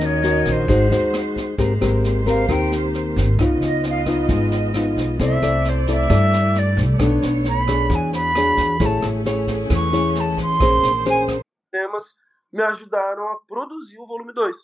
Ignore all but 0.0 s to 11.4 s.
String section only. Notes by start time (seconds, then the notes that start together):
Already playing: C#4 F#4 D#5
0.69 G#3 C5
1.59 A#3 G4 C5
3.38 B3 F4 D#5
5.19 A3 E4 D5
6.99 D4 C#5
7.89 F#4 G#4
8.79 A3 C#4 G#4
10.60 G#4 C5